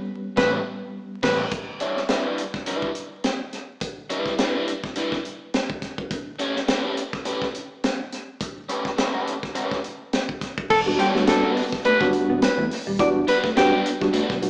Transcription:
Already playing: tine electric piano G3 B3 C#4
0.37 fingered electric bass A1, overdriven electric guitar A3 C#4 G4 B4, tenor saxophone B4, kick, snare
1.23 fingered electric bass A1, overdriven electric guitar A3 C#4 G4 B4, tenor saxophone B4, kick, snare, crash
1.51 kick, closed hi-hat
1.80 overdriven electric guitar G3 D4 E4 C#5, closed hi-hat
1.97 snare
2.08 overdriven electric guitar G3 D4 E4 B4, snare, closed hi-hat
2.26 overdriven electric guitar G3 D4 E4 B4
2.38 closed hi-hat
2.54 kick, snare
2.66 overdriven electric guitar G3 D4 E4 B4, closed hi-hat
2.82 kick
2.95 closed hi-hat
3.24 snare, closed hi-hat
3.53 snare, closed hi-hat
3.81 kick, closed hi-hat
4.10 overdriven electric guitar G3 D4 E4 B4, closed hi-hat
4.26 kick, snare
4.38 overdriven electric guitar G3 D4 E4 B4, snare, closed hi-hat
4.55 overdriven electric guitar G3 D4 E4 B4
4.68 closed hi-hat
4.84 kick, snare
4.95 overdriven electric guitar G3 D4 E4 B4, closed hi-hat
5.12 kick, snare
5.25 closed hi-hat
5.54 snare, closed hi-hat
5.70 kick
5.82 kick, snare, closed hi-hat
5.98 kick
6.11 kick, closed hi-hat
6.39 overdriven electric guitar A3 C#4 G4 C#5, closed hi-hat
6.56 snare
6.68 overdriven electric guitar A3 C#4 G4 B4, snare, closed hi-hat
6.84 overdriven electric guitar A3 C#4 G4 B4
6.97 closed hi-hat
7.13 kick, snare
7.25 overdriven electric guitar A3 C#4 G4 B4, closed hi-hat
7.42 kick, snare
7.54 closed hi-hat
7.84 snare, closed hi-hat
8.12 snare, closed hi-hat
8.41 kick, closed hi-hat
8.69 overdriven electric guitar A3 C#4 G4 B4, closed hi-hat
8.85 kick, snare
8.97 overdriven electric guitar A3 C#4 G4 B4, snare, closed hi-hat
9.14 overdriven electric guitar A3 C#4 G4 B4
9.27 closed hi-hat
9.43 kick, snare
9.55 overdriven electric guitar A3 C#4 G4 B4, closed hi-hat
9.71 kick, snare
9.84 closed hi-hat
10.13 snare, closed hi-hat
10.29 kick
10.41 kick, snare, closed hi-hat
10.58 kick
10.70 fingered electric bass E1, tenor saxophone A4, kick, crash
10.86 tine electric piano G3 B3 D4 F#4, muted clean electric guitar stroke
10.98 clean electric guitar G3, overdriven electric guitar B3 D4 G4 C#5, tenor saxophone G4, closed hi-hat
11.14 tine electric piano G3 B3 D4 F#4, clean electric guitar A3, muted fingered electric bass stroke, snare
11.27 overdriven electric guitar B3 D4 G4 B4, tenor saxophone A4, snare, closed hi-hat
11.44 overdriven electric guitar B3 D4 G4 B4
11.57 clean electric guitar B3, open hi-hat
11.72 kick, snare
11.85 clean electric guitar A3, overdriven electric guitar B3 D4 G4 B4, tenor saxophone B4, closed hi-hat
12.00 fingered electric bass G1, tine electric piano F#3 B3 D4 F#4, muted clean electric guitar stroke, kick, snare
12.07 tine electric piano G3
12.13 closed hi-hat
12.29 fingered electric bass E1, clean electric guitar B3
12.42 tenor saxophone B4, snare, closed hi-hat
12.58 fingered electric bass E2, clean electric guitar A3
12.71 muted clean electric guitar stroke, snare, open hi-hat
12.87 fingered electric bass D#1, clean electric guitar G3
12.99 fingered electric bass E1, clean electric guitar E3, tine electric piano G3 B3 D4 F#4, tenor saxophone D5, kick, closed hi-hat
13.28 overdriven electric guitar B3 D4 G4 B4, tenor saxophone B4, muted clean electric guitar stroke, closed hi-hat
13.44 clean electric guitar A3, muted fingered electric bass stroke, kick, snare
13.56 tine electric piano G3 B3 D4 F#4, overdriven electric guitar B3 D4 G4 B4, tenor saxophone G4, snare, closed hi-hat
13.72 clean electric guitar G3, overdriven electric guitar B3 D4 G4 B4
13.86 muted clean electric guitar stroke, closed hi-hat
14.01 tine electric piano G3 B3 D4 F#4, clean electric guitar G3, kick, snare
14.13 clean electric guitar A3, overdriven electric guitar B3 D4 G4 B4, muted fingered electric bass stroke, closed hi-hat
14.30 fingered electric bass B1, kick, snare
14.42 tine electric piano G3 B3 D4 F#4, muted clean electric guitar stroke, closed hi-hat

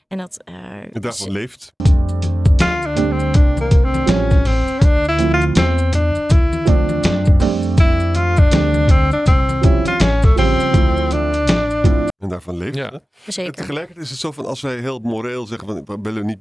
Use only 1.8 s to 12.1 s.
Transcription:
Already playing: upright bass F2, upright piano G3 A3 C4 D4
1.85 kick, closed hi-hat, maracas
2.09 maracas
2.22 closed hi-hat, high conga, maracas
2.45 kick, maracas
2.59 upright bass D2, tenor saxophone F4, snare, closed hi-hat, maracas
2.82 tenor saxophone D4, maracas
2.95 upright piano G3 A3 C4 D4, closed hi-hat, low conga, maracas
3.12 tenor saxophone C4
3.20 maracas
3.34 upright bass C2, tenor saxophone D4, kick, closed hi-hat, low conga, maracas
3.57 tenor saxophone A#3, high conga, maracas
3.71 kick, closed hi-hat, maracas
3.84 tenor saxophone C4
3.94 high conga, maracas
4.06 upright bass A1, upright piano F3 G3 C4 C#4, tenor saxophone C#4, snare, closed hi-hat, maracas
4.31 kick, snare, maracas
4.45 tenor saxophone C4, open hi-hat, low conga, maracas
4.68 maracas
4.79 upright bass D2, tenor saxophone C#4, kick, closed hi-hat, maracas
4.84 tenor saxophone D4
5.04 maracas
5.09 tenor saxophone E4
5.17 upright piano E3 A3 C4 E4, closed hi-hat, high conga, maracas
5.24 upright piano F3
5.34 tenor saxophone F4
5.41 maracas
5.55 upright bass E2, tenor saxophone C4, snare, closed hi-hat, maracas
5.78 maracas
5.93 tenor saxophone D4, closed hi-hat, low conga, maracas
6.15 muted upright bass stroke, maracas
6.30 upright bass D2, tenor saxophone E4, kick, closed hi-hat, low conga, maracas
6.53 high conga, maracas
6.65 upright piano F3 A3 C4 D4, tenor saxophone D4, kick, closed hi-hat, maracas
6.89 high conga, maracas
7.03 upright bass F#2, snare, closed hi-hat, maracas
7.25 kick, maracas
7.39 upright bass F2, upright piano G3 A3 C4 D4, open hi-hat, low conga, maracas
7.63 maracas
7.77 tenor saxophone E4, kick, closed hi-hat, maracas
8.00 maracas
8.15 tenor saxophone F4, closed hi-hat, high conga, maracas
8.37 tenor saxophone D4, kick, maracas
8.51 upright bass D2, upright piano G3 A3 C4 D4, snare, closed hi-hat, maracas
8.74 high conga, maracas
8.88 tenor saxophone C4, kick, closed hi-hat, low conga, maracas
9.11 tenor saxophone D4, muted upright bass stroke, maracas
9.26 upright bass C2, tenor saxophone C4, kick, closed hi-hat, high conga, low conga, maracas
9.49 high conga, maracas
9.61 upright piano F3 G3 C4 C#4, tenor saxophone E4, kick, closed hi-hat, maracas
9.85 tenor saxophone F4, muted upright bass stroke, closed hi-hat, high conga, maracas
10.00 upright bass A1, tenor saxophone C#4, snare, closed hi-hat, maracas
10.22 tenor saxophone A3, kick, snare, maracas
10.36 upright piano C#3 F3 G3 C4, tenor saxophone C4, open hi-hat, low conga, maracas
10.60 maracas
10.73 upright bass D2, upright piano F3 A3 C4 E4, kick, closed hi-hat, maracas
10.97 maracas
11.11 tenor saxophone D4, closed hi-hat, high conga, maracas
11.33 closed hi-hat, maracas
11.47 upright bass A1, snare, closed hi-hat, maracas
11.71 maracas
11.84 upright piano F3 A3 C4 E4, tenor saxophone D4, kick, closed hi-hat, low conga, maracas

